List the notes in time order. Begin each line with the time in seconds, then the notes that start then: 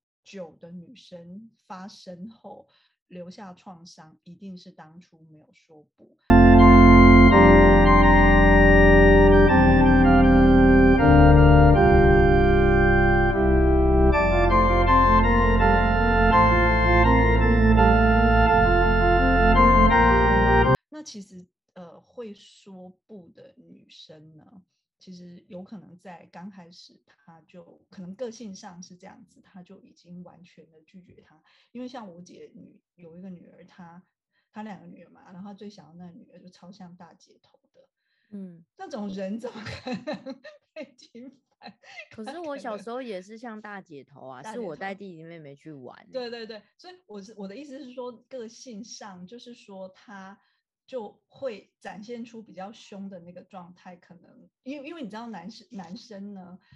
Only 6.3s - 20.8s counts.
Already playing: F1 F2 A3 C4 F4 A5
6.59 C6
7.31 F1 F2 G3 D4 G4 A#5
7.85 C6
8.03 A#5
9.31 G5
9.49 E1 E2 G3 C4 G4 A5
9.85 G5
10.04 F5
10.23 G5
10.98 D1 D2 D3 D4 A#4 F5
11.36 F5
11.75 C1 C2 G3 F4 G4 G5
13.33 C1 C2 G3 E4 G4
14.13 F1 F2 D5 A5 D6
14.32 F4
14.50 A3 C5 C6
14.69 F4
14.87 C4 C5 A5 C6
15.06 A3
15.24 A#3 A#4 A#5
15.42 A3
15.60 G3 A4 F5 A5
15.79 A3
15.97 A#3
16.14 A3
16.31 A1 A2 C5 A5 C6
16.50 F4
16.68 A3
16.85 F4
17.04 C4 A#4 A#5
17.22 A3
17.41 A#3 A4 A5
17.58 A3
17.77 G3 A4 F5 A5
17.96 A3
18.13 A#3
18.31 A3
18.48 F1 F2 A4 F5 A5
18.66 F4
18.83 A3
19.01 F4
19.19 C4
19.37 A3
19.55 A#3 C5 C6
19.73 A3
19.90 A#1 A#2 A#4 G5 A#5
20.09 G4
20.28 G3
20.46 G4
20.63 C2 C3 G4 C5 G5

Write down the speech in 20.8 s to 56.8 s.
那其实呃会说不的女生呢，其实有可能在刚开始，她就可能个性上是这样子，她就已经完全的拒绝他。因为像我姐女有一个女儿，她她两个女儿嘛，然后最小的那个女儿就超像大姐头的，嗯，那种人怎么可能被侵犯？可是我小时候也是像大姐头啊，是大姐头我带弟弟妹妹去玩欸。对对对，所以我是我的意思是说，个性上就是说他就会展现出比较凶的那个状态，可能因为因为你知道男生男生呢，